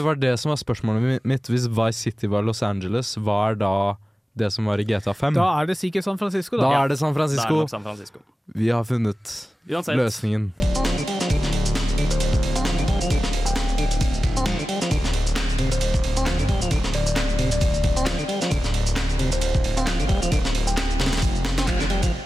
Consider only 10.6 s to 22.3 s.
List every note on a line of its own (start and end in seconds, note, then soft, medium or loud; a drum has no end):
10.60 10.93 D1 loud
10.60 kick medium
10.60 ride medium
10.75 10.84 C4 medium
10.75 shaker medium
10.85 10.97 F3 loud
10.85 snare loud
10.85 ride medium
10.85 shaker medium
10.98 11.03 D3 medium
10.98 shaker soft
11.08 11.19 G3 medium
11.08 ride medium
11.20 11.29 F3 medium
11.20 snare soft
11.20 shaker medium
11.30 12.80 D1 medium
11.30 11.37 D3 medium
11.30 kick loud
11.30 ride medium
11.30 shaker medium
11.43 snare soft
11.43 shaker soft
11.53 ride medium
11.66 shaker medium
11.75 snare loud
11.75 ride medium
11.75 shaker medium
11.88 shaker soft
11.98 12.05 D3 medium
11.98 ride medium
12.11 12.17 C5 medium
12.11 ride soft
12.11 shaker medium
12.20 12.28 C5 medium
12.20 ride medium
12.20 shaker medium
12.33 kick medium
12.33 shaker soft
12.43 ride medium
12.56 12.65 C4 medium
12.56 12.71 F5 medium
12.56 ride soft
12.56 shaker medium
12.65 12.77 F3 loud
12.65 snare loud
12.65 ride medium
12.65 shaker medium
12.78 12.86 A1 medium
12.78 12.84 D3 medium
12.78 ride soft
12.78 shaker soft
12.88 13.06 D1 loud
12.88 12.99 G3 medium
12.88 kick medium
12.88 ride medium
13.01 13.10 F3 medium
13.01 shaker medium
13.10 14.54 D1 loud
13.10 13.18 D3 medium
13.10 kick loud
13.10 ride medium
13.10 shaker soft
13.24 snare soft
13.24 shaker soft
13.33 ride medium
13.46 14.08 G5 medium
13.46 shaker medium
13.56 snare loud
13.56 ride medium
13.56 shaker soft
13.69 shaker soft
13.78 13.85 D3 medium
13.78 ride medium
13.91 ride soft
13.91 shaker medium
14.01 kick loud
14.01 ride medium
14.01 shaker soft
14.14 shaker soft
14.23 kick medium
14.23 ride medium
14.37 14.45 C4 medium
14.37 shaker medium
14.46 14.58 F3 medium
14.46 snare loud
14.46 ride medium
14.46 shaker soft
14.59 14.64 D3 medium
14.59 shaker soft
14.69 14.80 G3 medium
14.69 ride medium
14.82 14.90 F3 medium
14.82 snare soft
14.82 shaker medium
14.91 16.40 D1 loud
14.91 14.98 D3 medium
14.91 kick loud
14.91 ride medium
14.91 shaker soft
15.04 snare soft
15.04 shaker soft
15.14 ride medium
15.27 shaker medium
15.36 snare loud
15.36 clap loud
15.36 ride medium
15.36 shaker soft
15.49 shaker soft
15.58 15.70 C3 loud
15.58 ride medium
15.72 15.78 C5 medium
15.72 ride soft
15.72 shaker medium
15.81 15.90 C5 medium
15.81 ride medium
15.81 shaker soft
15.94 kick medium
15.94 shaker soft
16.04 ride medium
16.17 16.25 C4 medium
16.17 ride soft
16.17 shaker medium
16.26 16.38 F3 medium
16.26 snare loud
16.26 clap loud
16.26 ride medium
16.26 shaker soft
16.39 16.46 A1 medium
16.39 16.44 D3 medium
16.39 ride soft
16.39 shaker soft
16.49 16.66 D1 loud
16.49 16.60 G3 medium
16.49 kick medium
16.49 ride medium
16.62 16.70 F3 medium
16.62 shaker medium
16.71 18.14 D1 loud
16.71 16.78 D3 medium
16.71 kick loud
16.71 ride medium
16.71 shaker medium
16.84 snare medium
16.84 shaker soft
16.94 17.03 D5 medium
16.94 ride medium
17.07 17.13 D5 medium
17.07 shaker medium
17.16 snare loud
17.16 clap loud
17.16 ride medium
17.16 shaker soft
17.29 shaker soft
17.39 17.50 C3 loud
17.39 ride medium
17.51 17.84 D5 medium
17.51 ride soft
17.51 shaker medium
17.61 kick loud
17.61 ride medium
17.61 shaker soft
17.74 shaker soft
17.84 kick medium
17.84 ride medium
17.97 18.05 C4 medium
17.97 shaker medium
18.06 18.18 F3 loud
18.06 snare loud
18.06 clap loud
18.06 ride medium
18.06 shaker soft
18.19 18.24 D3 medium
18.19 shaker soft
18.28 18.40 G3 medium
18.28 ride medium
18.41 18.50 F3 medium
18.41 snare soft
18.41 shaker medium
18.50 20.01 D1 medium
18.50 18.58 D3 medium
18.50 kick loud
18.50 ride medium
18.50 shaker medium
18.64 snare soft
18.64 shaker soft
18.74 ride medium
18.87 shaker medium
18.96 snare loud
18.96 clap loud
18.96 ride medium
18.96 shaker soft
19.09 shaker soft
19.19 19.30 C3 loud
19.19 ride medium
19.32 19.39 C5 medium
19.32 ride soft
19.32 shaker medium
19.41 19.50 C5 medium
19.41 ride medium
19.41 shaker medium
19.55 kick loud
19.55 shaker soft
19.64 ride medium
19.77 19.86 C4 medium
19.77 19.93 F5 medium
19.77 ride soft
19.77 shaker medium
19.86 19.98 F3 loud
19.86 snare loud
19.86 clap loud
19.86 ride medium
19.86 shaker soft
19.99 20.07 A1 medium
19.99 20.05 D3 medium
19.99 ride soft
19.99 shaker soft
20.08 20.27 D1 loud
20.08 20.20 G3 medium
20.08 kick medium
20.08 ride medium
20.22 20.31 F3 medium
20.22 shaker medium
20.31 21.22 D1 loud
20.31 20.39 D3 medium
20.31 kick loud
20.31 ride medium
20.31 shaker medium
20.45 snare medium
20.45 shaker soft
20.55 ride medium
20.67 21.30 G5 medium
20.67 shaker medium
20.77 snare loud
20.77 clap loud
20.77 ride medium
20.77 shaker medium
20.90 shaker soft
21.00 21.11 C3 loud
21.00 snare medium
21.00 ride medium
21.06 snare medium
21.06 ride medium
21.13 snare medium
21.13 ride medium
21.13 shaker medium
21.17 snare medium
21.17 ride medium
21.22 22.09 F1 medium
21.22 kick loud
21.22 ride medium
21.22 shaker medium
21.35 shaker soft
21.45 snare loud
21.45 ride medium
21.58 21.67 C4 medium
21.58 snare loud
21.58 ride medium
21.58 shaker medium
21.67 21.79 F3 loud
21.67 kick medium
21.67 clap loud
21.67 ride medium
21.67 shaker medium
21.80 21.86 D3 medium
21.80 snare soft
21.80 shaker soft
21.90 22.01 G3 medium
21.90 ride medium
22.03 22.12 F3 medium
22.03 kick loud
22.03 ride medium
22.03 shaker medium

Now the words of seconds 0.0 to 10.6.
var det som var spørsmålet mitt. Hvis Vice City var Los Angeles, hva er da det som var i GTA 5? Da er det sikkert San Francisco, Da da. er det San Det er Francisco. nok San Francisco. Vi har funnet Uansett. løsningen.